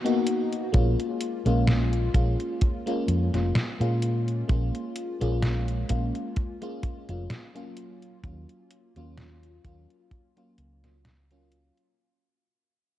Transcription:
0.04 fm electric piano A#3 B3 D#4 F#4, closed hi-hat
0.27 closed hi-hat
0.53 closed hi-hat
0.72 fingered electric bass A#1, fm electric piano G#3 A#3 C#4 F4, kick, closed hi-hat
1.00 closed hi-hat
1.21 closed hi-hat
1.45 fingered electric bass A#1, fm electric piano G#3 A#3 C#4 F4, closed hi-hat
1.68 snare, closed hi-hat
1.93 closed hi-hat
2.14 fingered electric bass A#1, fm electric piano G#3 A#3 C#4 F4, kick, closed hi-hat
2.40 closed hi-hat
2.61 kick, closed hi-hat
2.86 fm electric piano G#3 A#3 C#4 F4, closed hi-hat
3.08 fingered electric bass F2, closed hi-hat
3.33 fingered electric bass F1, fm electric piano G#3 A#3 C#4 F4, snare, closed hi-hat
3.55 snare, closed hi-hat
3.80 fingered electric bass A#2, fm electric piano G#3 A#3 C#4 F4, closed hi-hat
4.02 closed hi-hat
4.28 closed hi-hat
4.48 fingered electric bass A#1, fm electric piano G#3 A#3 C#4 F4, kick, closed hi-hat
4.75 closed hi-hat
4.96 closed hi-hat
5.21 fingered electric bass A#1, fm electric piano G#3 A#3 C#4 F4, closed hi-hat
5.42 snare, closed hi-hat
5.68 closed hi-hat
5.89 fingered electric bass A#1, fm electric piano G#3 A#3 C#4 F4, kick, closed hi-hat
6.15 closed hi-hat
6.36 kick, closed hi-hat
6.61 fm electric piano G#3 A#3 C#4 F4, closed hi-hat
6.83 kick, closed hi-hat
7.09 fingered electric bass F1, fm electric piano G#3 A#3 C#4 F4, closed hi-hat
7.30 snare, closed hi-hat
7.55 fm electric piano F#3 A#3 C#4 F4, closed hi-hat
7.77 closed hi-hat
8.02 closed hi-hat
8.24 fingered electric bass D#2, fm electric piano F#3 A#3 C#4 F4, kick, closed hi-hat
8.49 closed hi-hat
8.71 closed hi-hat
8.96 fingered electric bass D#2, fm electric piano F#3 A#3 C#4 F4, closed hi-hat
9.18 snare, closed hi-hat
9.43 closed hi-hat
9.64 fingered electric bass D#2, fm electric piano F#3 A#3 C#4 F4, kick, closed hi-hat
9.90 closed hi-hat
10.11 kick, closed hi-hat
10.37 fm electric piano F#3 A#3 C#4 F4, closed hi-hat
10.58 fingered electric bass C#2, closed hi-hat
10.84 fm electric piano F#3 A#3 C#4 F4, snare, closed hi-hat
11.05 snare, closed hi-hat
11.31 fm electric piano F#3 A#3 C#4 F4, closed hi-hat
11.52 closed hi-hat
11.77 closed hi-hat

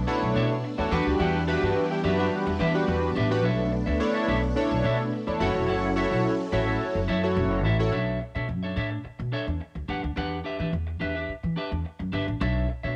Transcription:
Already playing: string machine A3 B3 D4
0.07 analog polysynth D4 E4 A4 C#5, horn section E4 F#4 B4, muted clean electric guitar stroke
0.22 upright bass B1, muted clean electric guitar stroke
0.35 upright bass B2, clean electric guitar D4 A4 C#5 E5
0.50 muted clean electric guitar stroke
0.63 muted clean electric guitar stroke
0.78 upright bass E2, analog polysynth D4 E4 A4 C#5, horn section D4 F#4 A4, muted clean electric guitar stroke
0.91 upright bass E2, string machine E3 G3 B3, analog polysynth D4 F#4 G4 B4, clean electric guitar D4 G4 B4 F#5
1.06 upright bass D2, muted clean electric guitar stroke
1.19 upright bass E2, clean electric guitar D4 G4 B4 F#5, horn section D4 E4 G4
1.47 analog polysynth D4 F#4 G4 B4, clean electric guitar D4 G4 B4 E5
1.62 upright bass G2, horn section B3 D4 F#4, clean electric guitar D4 G4 B4 E5
1.75 horn section D4 E4 G4, muted clean electric guitar stroke
1.90 horn section D4 E4 G4, muted clean electric guitar stroke
2.03 upright bass F#2, clean electric guitar D4 G4 B4 E5, analog polysynth D4 F#4 G4 B4
2.18 horn section B3 D4 F#4, clean electric guitar D4 G4 B4 E5
2.46 upright bass E2, horn section G3 B3 E4, muted clean electric guitar stroke
2.59 upright bass E3, horn section G3 B3 E4, clean electric guitar D4 G4 B4 E5
2.74 analog polysynth D4 F#4 G4 B4, muted clean electric guitar stroke
2.88 upright bass E2, muted clean electric guitar stroke
3.03 muted clean electric guitar stroke
3.15 upright bass A1, clean electric guitar D4 G4 B4 E5
3.30 analog polysynth D4 F#4 G4 B4, muted clean electric guitar stroke
3.44 upright bass B1, string machine A3 D4, clean electric guitar D4 A4 C#5 E5
3.72 muted clean electric guitar stroke
3.86 upright bass D2, clean electric guitar D4 A4 C#5 E5
4.00 analog polysynth D4 E4 A4 C#5, muted clean electric guitar stroke
4.14 clean electric guitar D4 A4 C#5 E5
4.28 upright bass B1, clean electric guitar D4 A4 C#5 E5
4.43 muted clean electric guitar stroke
4.56 analog polysynth D4 E4 A4 C#5, muted clean electric guitar stroke
4.71 upright bass B1, muted clean electric guitar stroke
4.84 upright bass B2, clean electric guitar D4 A4 C#5 E5
4.99 muted clean electric guitar stroke
5.12 muted clean electric guitar stroke
5.27 upright bass E2, analog polysynth D4 E4 A4 C#5, muted clean electric guitar stroke
5.40 upright bass F#1, string machine F#3 C#4 E4 A4, analog polysynth E4 F#4 A4 C#5, clean electric guitar E4 A4 C#5 F#5
5.55 upright bass E1, muted clean electric guitar stroke
5.68 upright bass F#1, clean electric guitar E4 A4 C#5 F#5
5.96 analog polysynth E4 F#4 A4 C#5, clean electric guitar E4 A4 C#5 E5
6.11 upright bass B1, clean electric guitar E4 A4 C#5 E5
6.24 muted clean electric guitar stroke
6.39 muted clean electric guitar stroke
6.52 upright bass A1, clean electric guitar E4 A4 C#5 E5, analog polysynth E4 F#4 A4 C#5
6.67 clean electric guitar E4 A4 C#5 E5
6.95 upright bass F#1, muted clean electric guitar stroke
7.08 upright bass F#2, clean electric guitar E4 A4 C#5 E5
7.23 analog polysynth E4 F#4 A4 C#5
7.36 upright bass F#1, muted clean electric guitar stroke
7.51 muted clean electric guitar stroke
7.64 upright bass A1, clean electric guitar E4 A4 C#5 E5
7.79 analog polysynth E4 F#4 A4 C#5, muted clean electric guitar stroke
7.92 upright bass B1, clean electric guitar D4 A4 C#5 E5
8.20 muted clean electric guitar stroke
8.35 upright bass B2, clean electric guitar D4 A4 C#5 E5
8.48 upright bass F#2, muted clean electric guitar stroke
8.63 clean electric guitar D4 A4 C#5 E5
8.76 upright bass A2, clean electric guitar D4 A4 C#5 E5
8.91 muted clean electric guitar stroke
9.04 muted clean electric guitar stroke, muted upright bass stroke
9.19 upright bass B2, muted clean electric guitar stroke
9.32 clean electric guitar D4 A4 C#5 E5
9.47 upright bass E2, muted clean electric guitar stroke
9.60 muted clean electric guitar stroke
9.75 upright bass D2, muted clean electric guitar stroke
9.88 upright bass E2, clean electric guitar D4 G4 B4 F#5
10.03 upright bass D2, muted clean electric guitar stroke
10.16 upright bass E2, clean electric guitar D4 G4 B4 F#5
10.44 clean electric guitar D4 G4 B4 E5
10.59 upright bass E3, clean electric guitar D4 G4 B4 E5
10.72 upright bass E2, muted clean electric guitar stroke
10.87 muted clean electric guitar stroke
11.00 upright bass E2, clean electric guitar D4 G4 B4 E5
11.15 clean electric guitar D4 G4 B4 E5
11.29 muted upright bass stroke
11.43 upright bass E3, muted clean electric guitar stroke
11.56 clean electric guitar D4 G4 B4 E5
11.71 upright bass E2, muted clean electric guitar stroke
11.85 muted clean electric guitar stroke
11.99 upright bass F#2, muted clean electric guitar stroke
12.12 upright bass G1, clean electric guitar D4 G4 B4 E5
12.27 upright bass A1, muted clean electric guitar stroke
12.40 upright bass B1, clean electric guitar D4 A4 C#5 E5
12.69 muted clean electric guitar stroke
12.83 upright bass B2, clean electric guitar D4 A4 C#5 E5

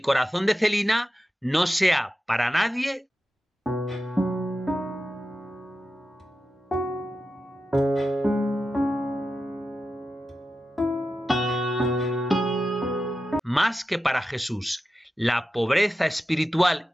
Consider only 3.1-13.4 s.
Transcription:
3.66 upright piano B2
4.17 upright piano F#3
4.67 upright piano D#4
6.71 upright piano F#4
7.73 upright piano C#3
8.24 upright piano G#3
8.75 upright piano C#4
10.78 upright piano E4
11.30 upright piano B2, clean electric guitar F#4
11.80 upright piano B2
12.31 upright piano F#3, clean electric guitar G#4
12.82 upright piano B3
13.32 upright piano D#4

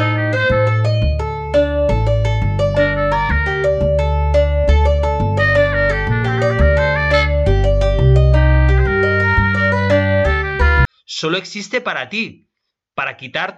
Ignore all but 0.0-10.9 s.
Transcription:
Already playing: upright bass A2, cuban tres D#4
0.00 muted trumpet A4
0.17 muted trumpet G4
0.33 cuban tres C5, muted trumpet C5
0.49 upright bass A2, muted trumpet A4
0.67 cuban tres A4
0.85 cuban tres D#5
1.02 upright bass D2
1.19 cuban tres A4
1.54 cuban tres D4
1.89 upright bass A1, cuban tres A4
2.07 cuban tres D5
2.25 cuban tres A4
2.42 upright bass G1
2.59 cuban tres D5
2.77 cuban tres D4, muted trumpet A#4
2.96 muted trumpet A4
3.12 cuban tres A#4, muted trumpet D5
3.29 upright bass D2, muted trumpet A#4
3.46 cuban tres G4
3.64 cuban tres D5
3.81 upright bass D2
3.99 cuban tres A4
4.34 cuban tres D4
4.68 upright bass D2, cuban tres A4
4.85 cuban tres D5
5.03 cuban tres A4
5.20 upright bass G1
5.37 cuban tres D5, muted trumpet D#5
5.55 cuban tres D4, muted trumpet D5
5.73 muted trumpet A#4
5.89 muted trumpet G4, cuban tres A4
6.07 upright bass A#1, muted trumpet D4
6.24 muted trumpet C4, cuban tres G4
6.38 muted trumpet D#4, cuban tres D5
6.50 muted trumpet G4
6.59 upright bass D2, muted trumpet A#4
6.77 cuban tres A4, muted trumpet C5
6.96 muted trumpet D5
7.11 cuban tres D4, muted trumpet A4
7.46 upright bass G1, cuban tres G4
7.64 cuban tres D5
7.81 cuban tres G4
7.99 upright bass C2
8.16 cuban tres D#5
8.34 cuban tres D#4, muted trumpet G4
8.69 cuban tres G4
8.79 muted trumpet C5
8.85 upright bass G2, muted trumpet A#4
9.03 cuban tres D#5
9.20 cuban tres A#4
9.37 upright bass G2
9.54 muted trumpet A#4, cuban tres D5
9.72 cuban tres B4, muted trumpet B4
9.90 cuban tres D4, muted trumpet G4
10.25 upright bass D2, cuban tres G4, muted trumpet A4
10.43 muted trumpet G4
10.59 upright bass D2, muted trumpet F4, cuban tres B4
10.77 upright bass C2

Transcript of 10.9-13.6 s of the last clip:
solo existe para ti, para quitar